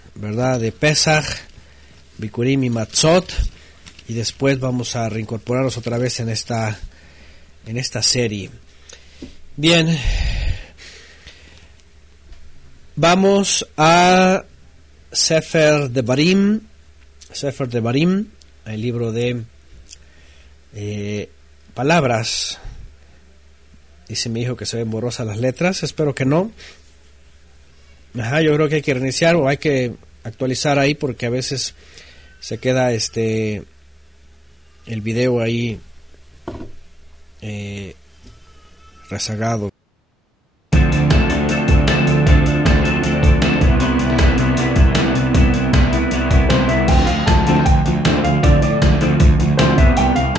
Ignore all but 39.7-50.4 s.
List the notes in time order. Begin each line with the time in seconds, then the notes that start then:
40.73 D2 D3 F3 C4 D4 A4, kick, closed hi-hat
40.92 D2 C4 D4 A4, closed hi-hat
41.10 D2 F3 C4 D4 A4, kick, snare, closed hi-hat
41.29 D2 D3 F3 C4 D4 A4, closed hi-hat
41.49 D2 F3 C4 D4 A4, closed hi-hat
41.68 D2 C4 D4 A4, kick, closed hi-hat
41.87 D2 D3 F3 C4 D4 A4, snare, closed hi-hat
42.07 D2 C4 D4 A4, closed hi-hat
42.26 D2 D3 F3 C4 D4 A4, kick, closed hi-hat
42.45 C4 D4 A4, closed hi-hat
42.65 D2 F3 C4 D4 A4, kick, snare, closed hi-hat
42.84 D3 F3 C4 D4 A4, closed hi-hat
43.03 D2 F3 C4 D4 A4, closed hi-hat
43.22 C4 D4 A4, kick, closed hi-hat
43.42 D2 D3 F3 C4 D4 A4, snare, closed hi-hat
43.61 C2 C3 G3 B3 E4, kick, closed hi-hat
43.79 C2 C3 G3 B3 E4, closed hi-hat
43.99 C2 G3 B3 E4, closed hi-hat
44.10 snare
44.18 C2 C3 G3 B3 E4, kick, snare, closed hi-hat
44.37 C2 C3 G3 B3 E4, closed hi-hat
44.57 C2 C3 G3 B3 E4, closed hi-hat
44.76 C2 G3 B3 E4, kick, closed hi-hat
44.95 C2 C3 G3 B3 E4, snare, closed hi-hat
45.14 C2 G3 B3 E4, closed hi-hat
45.34 C2 C3 G3 B3 E4, kick, closed hi-hat
45.53 G3 B3 E4, closed hi-hat
45.73 C2 C3 G3 B3 E4, kick, snare, closed hi-hat
45.92 C3 G3 B3 E4, closed hi-hat
46.11 C2 C3 G3 B3 E4, closed hi-hat
46.31 G3 B3 E4, kick, closed hi-hat
46.49 C2 C3 G3 C5, snare, closed hi-hat
46.53 B3 E4
46.68 C2 B3 E4 E5, closed hi-hat
46.73 G3
46.88 D2 D3 F3 C4 G5, kick, closed hi-hat, crash
47.06 D2 D3 F3 F5, closed hi-hat
47.26 D2 D3 F3 A5, kick, snare, closed hi-hat
47.45 D2 D3 A5, closed hi-hat
47.49 F3 C4
47.56 snare
47.65 D2 D3 F3 G5, kick, closed hi-hat
47.86 D2 D3 F3, closed hi-hat
48.05 D2 D3 F3 C4, snare, closed hi-hat
48.24 D2 D3 F3 F5, closed hi-hat
48.43 D2 D3 F3 C4 D5, kick, closed hi-hat
48.62 A2 D3 F3 D5, closed hi-hat
48.82 D2 D3 F3, kick, snare, closed hi-hat
49.01 D2 D3 F3 C4, closed hi-hat
49.20 D2 D3 F3, kick, closed hi-hat
49.39 D2 D3 F3, closed hi-hat
49.57 D2 D3 F3 C4 C5, snare, closed hi-hat
49.78 C2 C3 G3 B3 E5, kick, closed hi-hat
49.97 C2 C3 G3 B3 G5, closed hi-hat
50.16 C2 C3 G3 F5, closed hi-hat
50.35 A5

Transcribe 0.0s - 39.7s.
¿verdad? De Pesach, Bikurim y Matzot. Y después vamos a reincorporarnos otra vez en esta, en esta serie. Bien. Vamos a Sefer de Barim, Sefer de Barim, el libro de eh, palabras. Dice mi hijo que se ven borrosas las letras, espero que no. Ajá, yo creo que hay que reiniciar o hay que actualizar ahí porque a veces se queda este el video ahí eh, rezagado,